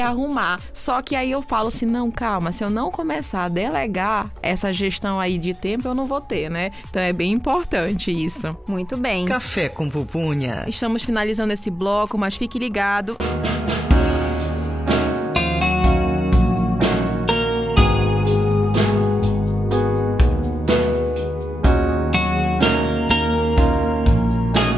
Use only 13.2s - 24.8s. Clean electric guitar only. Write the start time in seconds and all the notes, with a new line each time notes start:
15.36 F3 F4
15.61 F#3 F#4
17.29 A#3 A#4
17.77 G#3 G#4
22.14 F#3 F#4
22.62 A#3 A#4
23.10 A#3 A#4
24.56 G#3 G#4